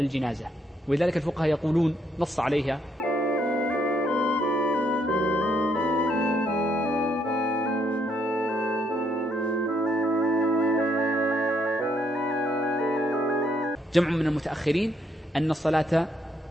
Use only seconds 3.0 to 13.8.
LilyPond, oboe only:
\new Staff \with { instrumentName = "Oboe" } { \time 3/4 \key a \minor \tempo 4 = 86 d''8 b'8 d''8 b'8 d''8 b'8 | bis'8 dis''8 a'8 c''8 e''8 d''8 | a'8 c''8 a'8 c''8 a'8 c''8 | \key a \major e''16 a''16 e''16 a''16 e''16 a''16 e''16 a''16 e''16 a''16 e''16 a''16 |
e''16 gis''16 b''16 gis''16 e''16 gis''16 b''16 gis''16 e''16 gis''16 b''16 gis''16 | }